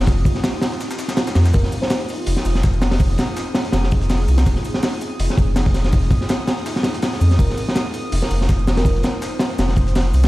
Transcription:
0.00 0.24 F1 medium
0.00 10.28 C4 medium
0.00 10.28 D#4 medium
0.00 10.28 F4 medium
0.00 1.52 G4 medium
0.00 1.53 D#6 medium
0.06 kick loud
0.06 snare loud
0.06 open hi-hat medium
0.06 shaker medium
0.17 snare soft
0.25 kick medium
0.25 open hi-hat medium
0.25 shaker medium
0.35 snare soft
0.44 snare loud
0.44 open hi-hat medium
0.44 shaker medium
0.62 snare medium
0.62 open hi-hat medium
0.62 shaker medium
0.72 snare soft
0.81 snare loud
0.81 open hi-hat medium
0.81 shaker medium
0.91 snare loud
0.91 shaker medium
0.98 snare loud
0.98 open hi-hat medium
0.98 shaker medium
1.08 snare soft
1.08 snare loud
1.08 shaker medium
1.17 snare loud
1.17 open hi-hat medium
1.17 shaker medium
1.27 snare soft
1.27 snare loud
1.27 shaker medium
1.35 1.52 F2 loud
1.35 snare loud
1.35 open hi-hat medium
1.35 shaker medium
1.45 snare loud
1.45 shaker medium
1.54 1.63 F1 loud
1.54 7.37 G#4 medium
1.54 1.76 A#4 medium
1.54 10.28 D#6 medium
1.54 kick loud
1.54 open hi-hat medium
1.54 shaker medium
1.63 snare soft
1.72 open hi-hat medium
1.72 shaker medium
1.82 2.19 C5 medium
1.82 snare medium
1.90 snare loud
1.90 open hi-hat medium
1.90 shaker medium
2.09 open hi-hat medium
2.09 shaker medium
2.26 2.36 F1 medium
2.26 open hi-hat medium
2.37 snare soft
2.37 closed hi-hat soft
2.45 3.17 F1 medium
2.45 open hi-hat medium
2.45 shaker medium
2.55 snare soft
2.63 kick medium
2.63 snare loud
2.63 open hi-hat medium
2.63 shaker medium
2.73 closed hi-hat soft
2.82 snare loud
2.82 open hi-hat medium
2.82 shaker medium
2.91 snare loud
2.91 closed hi-hat soft
2.91 open hi-hat medium
3.00 kick loud
3.00 open hi-hat medium
3.00 shaker medium
3.10 snare soft
3.18 snare loud
3.18 open hi-hat medium
3.18 shaker medium
3.37 snare loud
3.37 open hi-hat medium
3.37 shaker medium
3.54 snare loud
3.54 open hi-hat medium
3.54 shaker medium
3.65 snare soft
3.72 4.27 F1 loud
3.72 snare loud
3.72 open hi-hat medium
3.72 shaker medium
3.83 snare medium
3.92 kick loud
3.92 open hi-hat medium
3.92 shaker medium
4.02 snare medium
4.02 closed hi-hat soft
4.09 snare loud
4.09 open hi-hat medium
4.09 shaker medium
4.28 4.45 C2 loud
4.28 open hi-hat medium
4.28 shaker medium
4.38 snare loud
4.38 open hi-hat medium
4.38 shaker medium
4.46 4.55 F1 loud
4.46 kick loud
4.46 open hi-hat medium
4.46 shaker medium
4.56 snare soft
4.65 open hi-hat medium
4.65 shaker medium
4.74 snare medium
4.83 snare loud
4.83 open hi-hat loud
4.83 shaker medium
5.01 open hi-hat medium
5.01 shaker medium
5.19 5.29 F1 medium
5.19 open hi-hat medium
5.29 snare soft
5.29 closed hi-hat soft
5.37 6.10 F1 medium
5.37 kick loud
5.37 open hi-hat medium
5.37 shaker medium
5.56 snare loud
5.56 open hi-hat medium
5.56 shaker medium
5.66 kick medium
5.66 closed hi-hat soft
5.74 snare medium
5.74 open hi-hat medium
5.74 shaker medium
5.84 snare medium
5.84 closed hi-hat soft
5.93 kick loud
5.93 open hi-hat medium
5.93 shaker medium
6.03 snare soft
6.11 kick medium
6.11 open hi-hat medium
6.11 shaker medium
6.21 snare soft
6.29 snare loud
6.29 open hi-hat medium
6.29 shaker medium
6.47 snare loud
6.47 open hi-hat medium
6.47 shaker medium
6.58 snare soft
6.66 snare loud
6.66 open hi-hat medium
6.66 shaker medium
6.76 snare medium
6.83 snare loud
6.83 open hi-hat medium
6.83 shaker medium
6.94 snare medium
6.94 closed hi-hat soft
7.02 snare loud
7.02 open hi-hat medium
7.02 shaker medium
7.13 snare soft
7.21 7.38 F2 loud
7.21 open hi-hat medium
7.21 shaker medium
7.31 snare soft
7.31 closed hi-hat soft
7.39 7.48 F1 loud
7.39 7.62 A#4 medium
7.39 10.28 C5 medium
7.39 kick loud
7.39 open hi-hat medium
7.39 shaker medium
7.50 snare soft
7.57 open hi-hat medium
7.57 shaker medium
7.69 snare medium
7.76 snare loud
7.76 open hi-hat medium
7.76 shaker medium
7.94 open hi-hat medium
7.94 shaker medium
8.12 8.21 F1 medium
8.12 open hi-hat loud
8.12 open hi-hat medium
8.22 8.44 A#4 medium
8.22 snare soft
8.22 closed hi-hat soft
8.31 9.03 F1 medium
8.31 open hi-hat medium
8.31 shaker medium
8.41 snare soft
8.49 kick medium
8.49 snare loud
8.49 open hi-hat medium
8.49 shaker medium
8.59 closed hi-hat soft
8.67 snare loud
8.67 open hi-hat medium
8.67 shaker medium
8.77 9.28 A#4 medium
8.77 snare loud
8.77 closed hi-hat soft
8.77 open hi-hat medium
8.85 kick loud
8.85 open hi-hat medium
8.85 shaker medium
8.95 snare soft
9.03 snare loud
9.03 open hi-hat medium
9.03 shaker medium
9.22 snare loud
9.22 open hi-hat medium
9.22 shaker medium
9.39 snare loud
9.39 open hi-hat medium
9.39 shaker medium
9.50 snare soft
9.59 10.12 F1 loud
9.59 snare loud
9.59 open hi-hat medium
9.59 shaker medium
9.68 snare medium
9.76 kick medium
9.76 open hi-hat medium
9.76 shaker medium
9.87 snare medium
9.87 closed hi-hat soft
9.95 snare loud
9.95 open hi-hat medium
9.95 shaker medium
10.13 10.28 C2 medium
10.13 open hi-hat medium
10.13 shaker medium
10.24 snare loud
10.24 open hi-hat medium
10.24 shaker medium

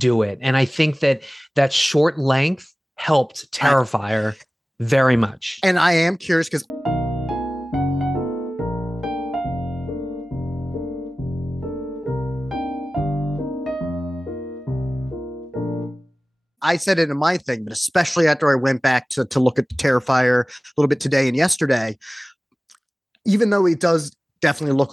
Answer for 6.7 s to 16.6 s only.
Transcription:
6.70 6.82 D#5 medium
6.85 7.24 B1 medium
6.85 7.24 D#3 medium
6.85 7.31 F5 loud
7.29 7.60 A3 soft
7.29 7.60 B3 soft
7.29 7.60 D#4 soft
7.29 7.60 F4 medium
7.29 7.69 G#5 loud
7.72 8.10 F#1 medium
7.72 8.10 F#2 medium
7.72 7.99 F#5 loud
8.01 8.14 F#5 medium
8.14 8.45 A3 medium
8.14 8.45 B3 soft
8.14 8.45 D#4 medium
8.14 8.46 F4 medium
8.14 8.60 A4 medium
8.59 8.96 A#1 medium
8.59 8.99 A#4 medium
9.03 9.33 A3 medium
9.03 9.33 A#3 soft
9.03 9.33 D4 medium
9.03 9.32 G5 loud
9.34 11.61 F5 medium
9.44 9.82 F1 medium
9.87 10.18 A3 medium
9.87 10.19 A#3 soft
9.87 10.19 D4 medium
10.31 10.69 F1 medium
10.74 11.05 A3 medium
10.74 11.05 A#3 soft
10.74 11.05 D4 medium
11.18 11.57 F1 medium
11.62 11.94 A3 medium
11.62 11.95 A#3 soft
11.62 11.95 D4 soft
11.62 12.02 A4 medium
12.03 12.08 A4 medium
12.03 12.52 A#4 medium
12.08 12.46 C2 medium
12.51 12.83 A#3 soft
12.51 12.83 C4 soft
12.51 12.83 D4 soft
12.51 12.83 D#4 soft
12.51 12.96 G5 loud
12.94 13.34 G1 medium
12.94 13.33 G2 medium
12.94 13.35 F5 medium
13.38 13.69 A#3 soft
13.38 13.68 C4 soft
13.38 13.69 D4 soft
13.38 13.69 D#4 medium
13.66 15.07 D#5 loud
13.81 14.18 F2 medium
14.26 14.56 A#3 soft
14.26 14.55 D#4 soft
14.26 14.56 F4 medium
14.67 15.05 C2 medium
15.11 15.42 A#3 soft
15.11 15.43 D#4 soft
15.11 15.43 F4 soft
15.54 15.81 A#2 medium
15.54 15.82 F3 medium
15.54 15.81 A3 medium
15.54 15.82 D4 medium
15.54 15.81 A#4 medium

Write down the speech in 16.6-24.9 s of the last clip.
I said it in my thing, but especially after I went back to, to look at the Terrifier a little bit today and yesterday, even though it does definitely look